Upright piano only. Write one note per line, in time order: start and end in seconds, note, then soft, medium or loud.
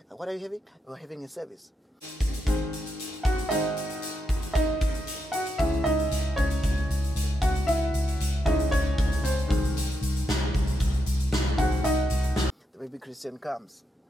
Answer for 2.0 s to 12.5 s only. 2.00 2.45 D#3 soft
2.00 2.46 G#3 soft
2.00 2.46 C4 soft
2.47 2.70 D#3 soft
2.47 2.70 G#3 soft
2.47 2.71 C4 soft
3.23 3.50 F#4 medium
3.23 3.48 F#5 medium
3.49 3.85 D#3 soft
3.49 3.85 G#3 soft
3.49 3.85 C4 medium
3.49 4.51 D#4 medium
3.49 4.52 D#5 medium
4.54 5.30 D#4 medium
4.54 5.28 D#5 medium
5.32 5.58 F#4 medium
5.32 5.59 F#5 medium
5.58 5.94 E3 soft
5.58 5.94 G#3 soft
5.58 5.94 C#4 medium
5.58 5.84 E4 medium
5.58 5.86 E5 medium
5.84 6.34 D#4 medium
5.84 6.38 D#5 medium
6.36 7.38 C#4 medium
6.36 7.44 C#5 medium
7.42 7.66 F#4 medium
7.42 7.68 F#5 medium
7.67 8.42 E4 medium
7.67 8.48 E5 medium
8.45 8.80 E3 soft
8.45 8.80 G#3 soft
8.45 8.71 C#4 medium
8.45 8.70 D#4 medium
8.45 8.73 D#5 medium
8.71 9.21 C#4 medium
8.71 9.20 C#5 medium
9.24 9.48 C4 soft
9.24 9.60 C5 medium
9.48 10.23 D#3 soft
9.48 10.23 G#3 soft
9.48 10.24 C4 soft
11.57 11.92 D#3 soft
11.57 11.93 G#3 soft
11.57 11.93 C4 medium
11.57 11.83 F#4 medium
11.57 11.85 F#5 medium
11.84 12.50 D#4 medium
11.84 12.50 D#5 medium